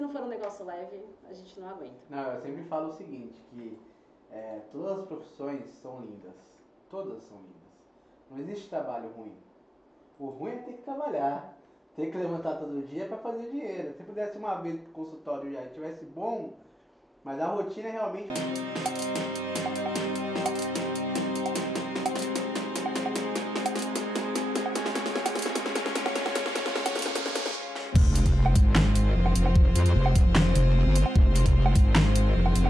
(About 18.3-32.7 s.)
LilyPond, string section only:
\new Staff \with { instrumentName = "String section" } { \time 4/4 \key f \minor \tempo 4 = 150 << { <c' ees' c''>1~ | <c' ees' c''>1~ | <c' ees' c''>1~ | <c' ees' c''>1 |
<des' f' des''>1~ | <des' f' des''>1 | <c' f' c''>1~ | <c' f' c''>1~ |
<c' f' c''>1 | } \\ { g1~ | g1 | aes1~ | aes1~ |
aes1~ | aes1 | aes1~ | aes1~ |
aes1 | } >> }